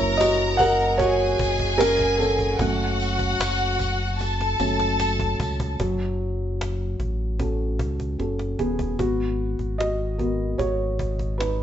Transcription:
Already playing: F#1 F#3 A#3 C#4 E4 A#4 C#5 A#5
0.17 F#4 D#5, cajon slap, tambourine
0.57 A#4 F#5, cajon bass, tambourine
0.98 F#4 G#4 C#5 G#5, cajon bass, tambourine
1.39 F#1, cajon bass, tambourine
1.59 cajon bass
1.78 C#4 A#4, cajon slap, tambourine
1.99 cajon bass
2.18 C#4 A4, tambourine
2.39 cajon bass
2.59 F#1 F#3 A3 C#4 F#4 F#5, cajon bass, tambourine
3.00 tambourine
3.19 cajon bass
3.39 F#1, cajon slap, tambourine
3.79 cajon bass, tambourine
4.19 A4 A5, cajon slap, tambourine
4.41 cajon slap
4.59 F#1 F#3 A3 C#4, cajon slap, tambourine
4.80 cajon slap
4.99 cajon slap, tambourine
5.20 cajon bass
5.39 C#2, cajon bass, tambourine
5.60 cajon bass
5.79 F#1 F#3, cajon bass
6.61 cajon slap
6.99 A1, cajon bass
7.39 C#4 F#4 A4, cajon bass
7.79 C#2, cajon bass
8.00 cajon bass
8.19 F#1 C#4 F#4 A4, cajon slap
8.39 cajon slap
8.59 D#1 B3 G#4, cajon bass
8.79 cajon bass
8.99 G#1 B3 F#4, cajon bass
9.59 G#1, cajon bass
9.78 F#4 D#5, cajon slap
10.18 B3 F#4 A#4, cajon bass
10.58 G#1 F#4 C#5, cajon bass
10.99 cajon bass
11.19 cajon bass
11.38 D#4 B4, cajon slap

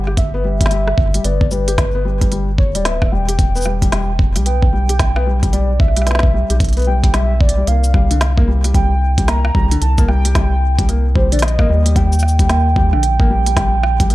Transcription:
Already playing: G1
0.07 G4, cross-stick
0.17 E5, kick, closed hi-hat
0.34 B3
0.44 G3
0.61 G3, kick, closed hi-hat
0.66 snare
0.71 G3, closed hi-hat
0.88 cross-stick
0.98 G1, kick
1.14 G3, closed hi-hat
1.24 G1 B3 D5, closed hi-hat
1.41 kick
1.51 G3 B4, cabasa
1.68 G4, closed hi-hat
1.78 kick, snare, closed hi-hat
1.95 B3
2.05 G3
2.21 G3, kick, closed hi-hat
2.32 G3, closed hi-hat
2.58 C#5, kick
2.75 D1 G3 D5, closed hi-hat
2.85 B3 E5, snare, closed hi-hat
3.02 kick, cross-stick
3.12 E1 G3 G5
3.29 G4, closed hi-hat
3.39 kick, closed hi-hat
3.55 B3, cabasa
3.57 cabasa
3.60 cabasa
3.62 cabasa
3.64 G3, cross-stick, cabasa
3.82 G3, kick, closed hi-hat
3.92 G3, snare, closed hi-hat
4.19 kick
4.36 B1 G3, cross-stick, closed hi-hat
4.46 B3 G5, closed hi-hat
4.63 kick
4.73 G3
4.89 G4, closed hi-hat
4.99 kick, snare, closed hi-hat
5.16 B3, cross-stick
5.26 G3
5.43 G3, kick, closed hi-hat
5.53 G3 D5, closed hi-hat
5.80 E5, kick, cross-stick
5.88 cross-stick
5.96 G3, cross-stick, closed hi-hat
6.02 cross-stick
6.07 B3, snare, closed hi-hat
6.11 snare
6.15 snare
6.19 snare
6.23 kick
6.33 G3
6.50 B1 G4, closed hi-hat
6.60 kick, closed hi-hat
6.64 closed hi-hat
6.69 closed hi-hat
6.73 closed hi-hat
6.77 B3, closed hi-hat
6.79 closed hi-hat
6.82 closed hi-hat
6.87 G3 G5
7.04 G3 G5, kick, closed hi-hat
7.14 G3 E5, snare, closed hi-hat
7.41 D5, kick
7.49 closed hi-hat
7.57 G3
7.67 C2 A#3 F5, closed hi-hat
7.84 cabasa
7.94 G3, kick, cross-stick
8.11 D3, closed hi-hat
8.21 snare, closed hi-hat
8.38 A#3, kick
8.48 G3
8.64 G3, cross-stick, closed hi-hat
8.75 G3 G5, kick, closed hi-hat
9.18 G3, kick, closed hi-hat
9.28 A#3 A#5, snare, closed hi-hat
9.45 cross-stick
9.55 C2 G3, kick
9.71 D3, closed hi-hat
9.82 C2 A5, closed hi-hat
9.98 A#3, kick, cabasa
10.08 G3 G5, cross-stick
10.25 G3, closed hi-hat
10.35 G3, kick, snare, closed hi-hat
10.79 G3, kick, closed hi-hat
10.89 A#3, closed hi-hat
11.16 G3 C5, kick
11.32 A#1 D3 D5, closed hi-hat
11.39 snare, closed hi-hat
11.42 D#5, closed hi-hat
11.48 closed hi-hat
11.59 A#3, kick, cross-stick
11.69 D#2 G3
11.86 G3, closed hi-hat
11.96 G3 G5, kick, closed hi-hat
12.13 cabasa
12.19 cross-stick, cabasa
12.28 cabasa
12.39 G3, kick, closed hi-hat
12.49 A#3, snare, closed hi-hat
12.76 G3, kick
12.93 A#1 D3, cross-stick
13.03 closed hi-hat
13.20 A#3, kick
13.30 G3
13.46 G3, closed hi-hat
13.57 G3, kick, snare, closed hi-hat
13.83 cross-stick
14.00 G3, kick, closed hi-hat
14.10 A#3, closed hi-hat

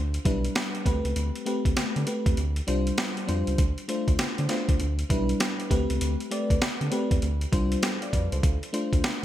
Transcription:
Already playing: D2
0.14 closed hi-hat
0.25 B1 G3 D4 E4 B4, kick, closed hi-hat
0.45 closed hi-hat
0.55 snare, closed hi-hat
0.75 closed hi-hat
0.85 D2 A3 C4 G4 B4, kick, closed hi-hat
1.05 C#2, closed hi-hat
1.16 D2, closed hi-hat
1.36 closed hi-hat
1.46 A3 C4 G4 B4, closed hi-hat
1.65 D2, kick, closed hi-hat
1.77 D3, snare, closed hi-hat
1.96 D3, closed hi-hat
2.06 A3 C4 G4 B4, closed hi-hat
2.26 E2, kick, closed hi-hat
2.37 D2, closed hi-hat
2.56 closed hi-hat
2.67 C2 G3 D4 F4 C5, closed hi-hat
2.87 closed hi-hat
2.98 snare, closed hi-hat
3.17 closed hi-hat
3.27 F2 G3 D4 F4 C5, closed hi-hat
3.47 C#2, closed hi-hat
3.58 D2, kick, closed hi-hat
3.78 closed hi-hat
3.88 A3 D4 F4 C5, closed hi-hat
4.08 D2, kick, closed hi-hat
4.19 D3, snare, closed hi-hat
4.38 D3, closed hi-hat
4.49 A3 D4 F4 C5, snare, closed hi-hat
4.69 D2, kick, closed hi-hat
4.80 D2, closed hi-hat
4.99 closed hi-hat
5.09 B1 G3 D4 E4 B4, kick, closed hi-hat
5.29 closed hi-hat
5.40 snare, closed hi-hat
5.60 closed hi-hat
5.70 D2 A3 C4 G4 B4, kick, closed hi-hat
5.90 C#2, closed hi-hat
6.01 D2, closed hi-hat
6.20 closed hi-hat
6.31 A3 C4 G4 D5, closed hi-hat
6.50 D2, kick, closed hi-hat
6.62 D3, snare, closed hi-hat
6.81 D3, closed hi-hat
6.91 A3 C4 G4 B4, closed hi-hat
7.11 E2, kick, closed hi-hat
7.22 D2, closed hi-hat
7.41 closed hi-hat
7.52 C2 G3 D4 F4 C5, kick, closed hi-hat
7.72 closed hi-hat
7.83 A4 C5, snare, closed hi-hat
8.02 D5 F5, closed hi-hat
8.13 F2 B4 D5, kick, closed hi-hat
8.32 C#2 A4 C5, closed hi-hat
8.43 D2, kick, closed hi-hat
8.63 closed hi-hat
8.73 A3 D4 F4 C5, closed hi-hat
8.93 D2, kick, closed hi-hat
9.04 D3, snare, closed hi-hat

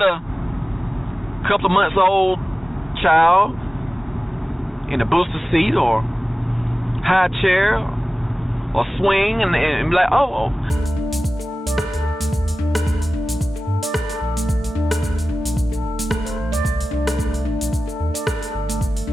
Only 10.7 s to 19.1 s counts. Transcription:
Already playing: D2
10.70 A3, kick, cabasa
10.86 open hi-hat, cabasa
10.96 D1 D4
11.12 C2, open hi-hat, cabasa
11.24 kick, cabasa
11.39 A4, cabasa
11.66 C2 D5, open hi-hat, cabasa
11.78 kick, cross-stick, cabasa
11.93 D2 A4, open hi-hat, cabasa
12.20 D2 A3, open hi-hat, cabasa
12.32 D#2, kick, cabasa
12.48 open hi-hat, cabasa
12.59 D#2 D4
12.75 cross-stick, open hi-hat, cabasa
12.86 A3, kick, cabasa
13.02 open hi-hat, cabasa
13.13 D#1 D4
13.28 A#1, open hi-hat, cabasa
13.41 kick, cabasa
13.56 A4, cabasa
13.67 G2
13.83 D5, open hi-hat, cabasa
13.94 kick, cross-stick, cabasa
14.09 A4, open hi-hat, cabasa
14.21 A#1
14.37 A3, open hi-hat, cabasa
14.49 kick, cabasa
14.64 open hi-hat, cabasa
14.75 D#2 D4
14.91 cross-stick, open hi-hat, cabasa
15.02 A3, kick, cabasa
15.19 open hi-hat, cabasa
15.29 D#1 D4
15.45 A#1, open hi-hat, cabasa
15.57 kick, cabasa
15.72 A4, cabasa
15.84 D#1
15.99 A3, open hi-hat, cabasa
16.10 A3, kick, cross-stick, cabasa
16.25 C5, open hi-hat, cabasa
16.38 A#1
16.52 D#2 D5, open hi-hat, cabasa
16.65 C2, kick, cabasa
16.81 open hi-hat, cabasa
16.91 C2 D4
17.07 cross-stick, open hi-hat, cabasa
17.18 A3, kick, cabasa
17.34 open hi-hat, cabasa
17.45 G1 D4
17.61 A#1, open hi-hat, cabasa
17.73 kick, cabasa
17.87 A4, cabasa
18.00 D#2
18.14 D5, open hi-hat, cabasa
18.27 kick, cross-stick, cabasa
18.42 A4, open hi-hat, cabasa
18.54 G1
18.69 A3, open hi-hat, cabasa
18.81 kick, cabasa
18.97 open hi-hat, cabasa
19.07 C2 D4

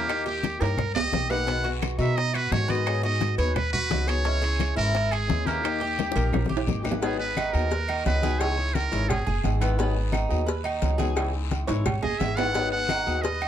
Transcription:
Already playing: D#2 A#3 G4
0.08 D#3 A#3 D#4 G4, high bongo, high conga, high timbale, long guiro, claves
0.26 A#3 D#4 G4, high bongo, high conga
0.43 high bongo, high conga, high timbale, short guiro
0.59 G2 A#3 D#4 G4 A#4, high bongo, high conga, high timbale, short guiro
0.77 muted steel-string acoustic guitar stroke, high bongo, high conga, low conga, long guiro, claves
0.95 C#2 G4 D#5, low timbale
1.11 B1 D#3 A#3 D#4 G4, high bongo, low bongo, high conga, low timbale, short guiro
1.30 A#3 D#4 G4 B4 F#5, high bongo, low timbale, short guiro, claves
1.46 B2 D#3 G#3 B3 F#4, high bongo, high conga, high timbale, long guiro
1.64 G#3 B3 F#4, high conga, high timbale
1.82 high bongo, high conga, high timbale, short guiro, claves
1.98 B2 D#3 G#3 B3 D#4 F#4 E5, high conga, short guiro
2.17 D#5, muted steel-string acoustic guitar stroke, high bongo, high conga, high timbale, long guiro
2.34 F#4 B4, high conga, high timbale, claves
2.52 G#2 D#3 G#3 B3 F#4 C#5, high bongo, low bongo, high conga, low timbale, short guiro
2.68 D#3 G#3 B3 F#4 D#5, high conga, high timbale, short guiro
2.86 D#3 F#3 B3 D#4 G#4, high bongo, high conga, high timbale, long guiro, claves
3.03 B3 D#4 F#4 G#4 D#5, high bongo, high conga
3.21 high bongo, high conga, high timbale, short guiro
3.38 D#2 F#3 B3 D#4 G#4 B4 C#5, high bongo, high conga, high timbale, short guiro
3.55 B4, muted steel-string acoustic guitar stroke, high bongo, high conga, low conga, high timbale, long guiro, claves
3.73 F#4 B4, high conga, low conga
3.90 C#2 F#3 B3 D#4 G#4, high bongo, low bongo, high conga, high timbale, low timbale, short guiro
4.07 F#3 B3 D#4 G#4 C#5, high bongo, high timbale, short guiro, claves
4.24 C#3 E3 G#3 C#4 E4, high bongo, high conga, high timbale, long guiro
4.42 G#3 C#4 E4 G#4, high conga, high timbale
4.59 high bongo, high conga, high timbale, short guiro, claves
4.76 G#1 E3 G#3 C#4 E4 A#4, high conga, short guiro
4.93 muted steel-string acoustic guitar stroke, high bongo, high conga, high timbale, long guiro
5.11 G#4, high conga, high timbale, claves
5.27 D#2 E3 G#3 C#4 E4, high bongo, low bongo, high conga, short guiro
5.45 E3 G#3 A#3 C#4 E4 G4, high conga, high timbale, short guiro
5.62 D#3 A#3 D#4 G4, high bongo, high conga, high timbale, long guiro, claves
5.80 A#3 D#4 G4, high bongo, high conga
5.98 high bongo, high conga, high timbale, short guiro
6.12 D#4 G4 A#4, high bongo, short guiro
6.16 A#1 A#3, high conga, high timbale
6.32 muted steel-string acoustic guitar stroke, low bongo, low conga, high timbale, long guiro, claves
6.46 G4, low bongo
6.50 A#1, high conga
6.57 high timbale
6.67 G#1 D#3 A#3 D#4 G4, low bongo, low conga, short guiro
6.83 A#3 D#4 G4 B4, low conga, short guiro, claves
6.91 low bongo, low timbale
7.01 D#3 F#3 B3 D#4 G#4, cowbell, high conga, low agogo, long guiro
7.18 B3 D#4 G#4 B4, high conga
7.36 D#4, cowbell, high conga, low agogo, short guiro, claves
7.53 D#2 F#3 B3 D#4 G#4 A#4, high conga, low agogo, short guiro
7.70 B4, muted steel-string acoustic guitar stroke, cowbell, high conga, long guiro
7.88 D#4, high conga, low agogo, claves
8.05 C#2 F#3 B3 D#4 G#4 B4, cowbell, high conga, low timbale, low agogo, short guiro
8.22 F#3 B3 D#4 G#4, cowbell, high conga, low agogo, short guiro
8.39 C#3 E3 G#3 D#4 E4 C#5, cowbell, high conga, low agogo, long guiro, claves
8.57 G#3 D#4 E4, high conga
8.74 A#4, cowbell, high conga, low agogo, short guiro
8.92 G#1 E3 G#3 D#4 E4 C#5, cowbell, high conga, short guiro
9.09 G#4, muted steel-string acoustic guitar stroke, cowbell, high conga, low conga, low agogo, long guiro, claves
9.27 F#1 G#4, high conga, low conga
9.43 G#1 E3 G#3 D#4 E4, cowbell, high conga, low timbale, low agogo, short guiro
9.60 E3 G#3 B3 D#4 E4, cowbell, high conga, low agogo, short guiro, claves
9.78 D#3 F#3 B3 D#4 G#4, cowbell, high conga, low agogo, long guiro
9.95 B3 D#4 G#4, high conga
10.12 D#4, cowbell, high conga, low agogo, short guiro, claves
10.29 D#2 F#3 B3 D#4 G#4, high conga, low agogo, short guiro
10.46 B4, muted steel-string acoustic guitar stroke, cowbell, high conga, long guiro
10.64 D#4, high conga, low agogo, claves
10.81 C#2 F#3 B3 D#4 G#4, cowbell, high conga, low agogo, short guiro
10.98 F#3 B3 D#4 G#4, cowbell, high conga, low agogo, short guiro
11.15 C#3 E3 G#3 D#4 E4, cowbell, high conga, low agogo, long guiro, claves
11.33 G#3 D#4 E4, high conga
11.51 cowbell, high conga, low agogo, short guiro
11.67 G#1 E3 G#3 D#4 E4 C#5, cowbell, high conga, high timbale, short guiro
11.85 muted steel-string acoustic guitar stroke, cowbell, high conga, low conga, low agogo, long guiro, claves
12.02 F#1 G#4 D#5, high conga, low conga, low timbale
12.19 G#1 E3 G#3 D#4 E4 E5, cowbell, high conga, low timbale, low agogo, short guiro
12.37 E3 G#3 B3 D#4 E4 F#5, cowbell, low timbale, low agogo, short guiro, claves
12.54 D#3 F#3 B3 D#4 G#4, cowbell, high conga, low agogo, long guiro
12.71 B3 D#4 G#4 F#5, high conga
12.89 D#4, cowbell, high conga, low agogo, short guiro, claves
13.06 D#2 F#3 B3 D#4 G#4, high conga, low agogo, short guiro
13.22 B4 D#5, muted steel-string acoustic guitar stroke, cowbell, high conga, long guiro
13.41 D#4, high conga, low agogo, claves

